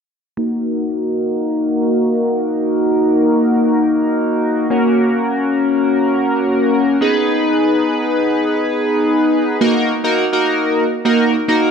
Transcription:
0.37 4.66 A#3 medium
0.37 4.66 D#4 medium
0.37 4.66 F#4 medium
0.37 4.67 A#4 medium
4.70 6.97 A#3 medium
4.70 6.97 C#4 medium
4.70 6.97 F#4 medium
4.70 6.97 A#4 medium
7.01 9.57 B3 medium
7.01 9.57 D#4 medium
7.01 9.57 G#4 medium
7.01 9.57 B4 medium
9.61 9.92 A#3 medium
9.61 9.92 D#4 medium
9.61 9.92 F#4 medium
9.61 9.92 A#4 medium
10.04 10.24 A#3 medium
10.04 10.25 D#4 medium
10.04 10.25 F#4 medium
10.04 10.25 A#4 medium
10.33 10.84 A#3 medium
10.33 10.84 D#4 medium
10.33 10.84 F#4 medium
10.33 10.84 A#4 medium
11.05 11.36 A#3 medium
11.05 11.36 D#4 medium
11.05 11.36 F#4 medium
11.05 11.36 A#4 loud
11.48 11.71 A#3 medium
11.48 11.71 D#4 medium
11.48 11.71 F#4 medium
11.48 11.71 A#4 medium

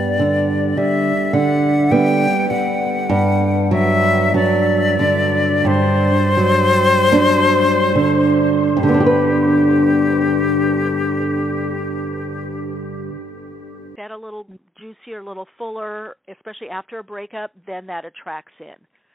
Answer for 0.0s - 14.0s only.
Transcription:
0.00 0.73 G2 medium
0.00 0.16 G3 medium
0.00 0.16 B3 medium
0.00 0.79 D5 medium
0.19 1.11 D3 medium
0.77 1.68 G3 medium
0.77 1.35 E5 loud
1.33 2.26 D3 medium
1.33 1.93 F#5 loud
1.91 2.46 G3 medium
1.91 2.46 B3 medium
1.91 2.51 G5 loud
2.50 3.11 G3 medium
2.50 3.71 F#5 loud
3.09 5.62 G2 loud
3.71 4.33 F#3 medium
3.71 4.33 E5 loud
4.34 4.95 F#3 medium
4.34 4.95 D4 medium
4.34 5.68 D5 loud
4.99 6.09 D3 medium
5.65 8.73 G2 medium
5.65 8.52 C5 loud
6.37 7.11 F#3 medium
7.12 7.93 F#3 medium
7.12 7.93 D4 medium
7.95 8.77 D3 medium
8.77 13.09 G2 medium
8.77 13.10 G4 medium
8.83 13.15 D3 medium
8.89 13.21 B3 medium
8.94 13.26 D4 medium
9.00 9.06 G4 medium
9.06 13.39 B4 medium

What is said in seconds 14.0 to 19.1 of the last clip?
that a little mm. juicier, a little fuller, especially after a breakup, then that attracts in.